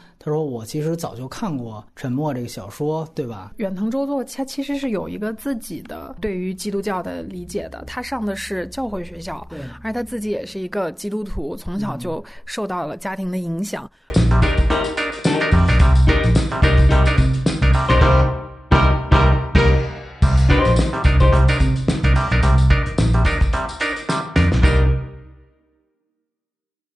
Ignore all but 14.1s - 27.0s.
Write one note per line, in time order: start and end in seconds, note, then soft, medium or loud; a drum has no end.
14.14 14.40 A#1 loud
14.14 14.21 D#4 soft
14.14 14.22 A#4 soft
14.14 snare loud
14.14 tambourine medium
14.31 14.40 C3 medium
14.31 14.40 G3 medium
14.31 closed hi-hat medium
14.42 14.54 D4 medium
14.42 14.58 D#4 medium
14.42 14.54 D#4 medium
14.42 14.58 G4 medium
14.42 14.54 A#4 medium
14.42 14.59 A#4 medium
14.42 kick medium
14.42 closed hi-hat medium
14.42 tambourine medium
14.57 kick medium
14.57 closed hi-hat soft
14.57 tambourine soft
14.70 14.82 C3 medium
14.70 14.82 G3 medium
14.70 14.86 D#4 medium
14.70 14.86 G4 medium
14.70 14.86 A#4 loud
14.70 closed hi-hat medium
14.84 closed hi-hat soft
14.84 tambourine medium
14.97 15.09 D4 medium
14.97 15.10 D#4 medium
14.97 15.09 A#4 medium
14.97 closed hi-hat medium
14.97 tambourine medium
15.12 15.18 D#4 soft
15.12 15.18 A#4 soft
15.12 closed hi-hat soft
15.12 tambourine soft
15.24 15.46 D#4 medium
15.24 15.47 G4 medium
15.24 15.47 A#4 loud
15.24 snare loud
15.24 tambourine loud
15.40 15.50 D4 medium
15.40 15.50 D#4 medium
15.40 15.50 A#4 medium
15.40 closed hi-hat medium
15.51 15.66 F2 medium
15.51 15.65 C3 medium
15.51 15.65 G3 medium
15.51 kick medium
15.51 open hi-hat medium
15.51 tambourine medium
15.68 15.79 B1 medium
15.68 15.78 D4 medium
15.68 15.78 D#4 medium
15.68 15.78 A#4 medium
15.68 snare soft
15.68 closed hi-hat soft
15.68 tambourine soft
15.79 16.05 C2 loud
15.79 15.93 C3 medium
15.79 15.93 G3 medium
15.79 kick loud
15.79 closed hi-hat loud
15.79 tambourine medium
15.95 closed hi-hat soft
15.95 tambourine medium
16.07 16.20 D4 medium
16.07 16.23 D#4 loud
16.07 16.20 D#4 medium
16.07 16.24 G4 loud
16.07 16.20 A#4 medium
16.07 16.24 A#4 loud
16.07 kick medium
16.07 closed hi-hat medium
16.23 16.35 A#1 medium
16.23 16.29 D#4 soft
16.23 16.29 A#4 soft
16.23 closed hi-hat medium
16.23 tambourine soft
16.35 16.42 D#4 soft
16.35 16.42 A#4 soft
16.35 snare loud
16.35 tambourine medium
16.51 16.61 C3 medium
16.51 16.61 G3 medium
16.51 closed hi-hat soft
16.62 16.87 C2 medium
16.62 16.75 D4 medium
16.62 16.79 D#4 medium
16.62 16.75 D#4 medium
16.62 16.79 G4 medium
16.62 16.75 A#4 medium
16.62 16.79 A#4 medium
16.62 kick medium
16.62 closed hi-hat medium
16.62 tambourine medium
16.77 kick medium
16.77 closed hi-hat soft
16.77 tambourine soft
16.89 17.04 C2 loud
16.89 17.03 C3 medium
16.89 17.03 G3 medium
16.89 17.06 D#4 medium
16.89 17.06 G4 medium
16.89 17.06 A#4 medium
16.89 closed hi-hat medium
17.05 17.16 D4 medium
17.05 17.16 D#4 medium
17.05 17.16 A#4 medium
17.05 closed hi-hat medium
17.05 tambourine medium
17.18 17.32 C3 loud
17.18 17.25 D#4 soft
17.18 17.25 A#4 medium
17.18 kick medium
17.18 closed hi-hat medium
17.18 tambourine medium
17.33 closed hi-hat medium
17.33 tambourine soft
17.46 muted fingered electric bass stroke soft
17.46 snare loud
17.46 tambourine loud
17.61 17.72 C2 medium
17.61 17.71 D4 medium
17.61 17.71 D#4 medium
17.61 17.71 A#4 medium
17.61 closed hi-hat medium
17.73 17.86 C3 medium
17.73 17.86 G3 medium
17.73 open hi-hat medium
17.73 tambourine soft
17.89 18.00 B1 medium
17.89 17.99 D4 medium
17.89 17.99 D#4 medium
17.89 18.00 D#4 medium
17.89 18.00 G4 medium
17.89 17.99 A#4 medium
17.89 17.98 C5 medium
17.89 snare soft
17.89 closed hi-hat soft
17.89 tambourine soft
17.99 18.21 C2 loud
17.99 18.21 C3 loud
17.99 18.15 G3 loud
17.99 18.21 G3 loud
17.99 18.15 A#3 medium
17.99 18.15 D#4 medium
17.99 18.21 D#4 loud
17.99 18.21 G4 medium
17.99 18.15 A#4 loud
17.99 18.20 C5 medium
17.99 kick loud
17.99 snare loud
17.99 crash medium
18.71 18.90 C2 loud
18.71 18.90 C3 loud
18.71 18.86 G3 loud
18.71 18.90 G3 loud
18.71 18.86 A#3 loud
18.71 18.90 D#4 loud
18.71 18.86 D#4 loud
18.71 18.90 G4 loud
18.71 18.86 A#4 loud
18.71 18.91 A#4 loud
18.71 kick loud
18.71 snare loud
19.11 19.31 C2 loud
19.11 19.31 C3 loud
19.11 19.31 G3 loud
19.11 19.28 G3 loud
19.11 19.28 A#3 medium
19.11 19.31 D#4 medium
19.11 19.27 D#4 loud
19.11 19.31 G4 medium
19.11 19.32 A#4 loud
19.11 19.28 A#4 loud
19.11 kick loud
19.11 snare loud
19.55 19.73 C2 loud
19.55 19.69 G3 loud
19.55 19.69 A#3 loud
19.55 19.73 D#4 medium
19.55 19.73 D#4 loud
19.55 19.69 D#4 loud
19.55 19.73 G4 loud
19.55 19.74 A#4 loud
19.55 19.69 A#4 loud
19.55 19.74 A#4 loud
19.55 kick loud
19.55 snare loud
19.55 crash medium
20.22 20.47 C2 loud
20.22 20.34 C3 medium
20.22 20.34 G3 medium
20.22 kick loud
20.22 crash loud
20.22 tambourine medium
20.37 closed hi-hat soft
20.37 tambourine medium
20.49 20.61 D4 medium
20.49 20.70 D#4 medium
20.49 20.62 D#4 medium
20.49 20.71 G4 loud
20.49 20.62 A#4 medium
20.49 20.71 C5 loud
20.49 kick loud
20.49 closed hi-hat medium
20.65 20.76 A#1 medium
20.65 20.71 D#4 soft
20.65 20.71 A#4 soft
20.65 closed hi-hat medium
20.65 tambourine soft
20.76 20.84 D#4 soft
20.76 20.84 A#4 soft
20.76 snare loud
20.76 tambourine medium
20.93 21.02 C3 medium
20.93 21.02 G3 medium
20.93 closed hi-hat medium
21.04 21.29 C2 medium
21.04 21.17 D4 medium
21.04 21.17 D#4 medium
21.04 21.17 A#4 medium
21.04 kick medium
21.04 closed hi-hat medium
21.04 tambourine medium
21.20 21.34 D#4 medium
21.20 21.33 G4 medium
21.20 21.33 C5 medium
21.20 kick medium
21.20 closed hi-hat soft
21.20 tambourine soft
21.33 21.47 C2 loud
21.33 21.44 C3 medium
21.33 21.44 G3 medium
21.33 closed hi-hat medium
21.48 21.58 D4 medium
21.48 21.58 D#4 medium
21.48 21.58 A#4 medium
21.48 closed hi-hat soft
21.48 tambourine medium
21.60 21.74 C3 medium
21.60 21.67 D#4 soft
21.60 21.67 A#4 soft
21.60 kick medium
21.60 closed hi-hat medium
21.60 tambourine medium
21.76 closed hi-hat medium
21.76 tambourine soft
21.88 muted fingered electric bass stroke soft
21.88 snare loud
21.88 tambourine loud
22.03 22.14 C2 medium
22.03 22.13 D4 medium
22.03 22.13 D#4 medium
22.03 22.13 A#4 medium
22.03 closed hi-hat medium
22.15 22.27 C3 medium
22.15 22.27 G3 medium
22.15 open hi-hat medium
22.15 tambourine soft
22.31 22.42 B1 medium
22.31 22.40 D4 medium
22.31 22.41 D#4 medium
22.31 22.41 A#4 medium
22.31 closed hi-hat soft
22.43 22.67 C2 loud
22.43 22.55 C3 medium
22.43 22.55 G3 medium
22.43 closed hi-hat medium
22.43 tambourine medium
22.58 closed hi-hat soft
22.58 tambourine medium
22.70 22.82 D4 medium
22.70 22.82 D#4 medium
22.70 22.82 A#4 loud
22.70 kick medium
22.70 closed hi-hat medium
22.86 22.91 D#4 soft
22.86 22.91 A#4 soft
22.86 muted fingered electric bass stroke soft
22.86 closed hi-hat medium
22.98 23.23 A#1 loud
22.98 23.05 D#4 soft
22.98 23.05 A#4 soft
22.98 snare loud
22.98 tambourine medium
23.13 23.23 C3 medium
23.13 23.23 G3 medium
23.13 closed hi-hat soft
23.25 23.37 D4 medium
23.25 23.38 D#4 medium
23.25 23.38 A#4 medium
23.25 kick medium
23.25 closed hi-hat medium
23.25 tambourine medium
23.40 kick medium
23.40 closed hi-hat soft
23.40 tambourine soft
23.53 23.65 C3 medium
23.53 23.65 G3 medium
23.53 closed hi-hat medium
23.69 closed hi-hat soft
23.69 tambourine medium
23.80 23.92 D4 medium
23.80 23.93 D#4 medium
23.80 23.93 A#4 medium
23.80 closed hi-hat medium
23.80 tambourine medium
23.96 24.01 D#4 soft
23.96 24.01 A#4 soft
23.96 closed hi-hat medium
23.96 tambourine soft
24.09 24.20 C3 medium
24.09 24.20 G3 medium
24.09 snare medium
24.09 tambourine medium
24.36 24.50 F2 medium
24.36 24.48 D4 medium
24.36 24.48 D#4 medium
24.36 24.48 A#4 medium
24.36 snare loud
24.36 tambourine soft
24.51 24.63 B1 medium
24.51 24.56 D#4 soft
24.51 24.56 A#4 soft
24.51 snare medium
24.51 tambourine soft
24.62 24.89 C2 medium
24.62 24.82 G3 medium
24.62 24.82 A#3 medium
24.62 24.85 D4 medium
24.62 24.82 D#4 medium
24.62 24.81 D#4 medium
24.62 24.85 D#4 medium
24.62 24.82 G4 medium
24.62 24.82 A#4 medium
24.62 24.85 A#4 medium
24.62 24.82 A#4 medium
24.62 kick loud
24.62 crash medium
24.62 tambourine medium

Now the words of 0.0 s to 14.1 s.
：“他说我其实早就看过《沉默》这个小说，对吧？”远藤周作他其实是有一个自己的对于基督教的理解的，他上的是教会学校，对，而他自己也是一个基督徒，从小就受到了家庭的影响。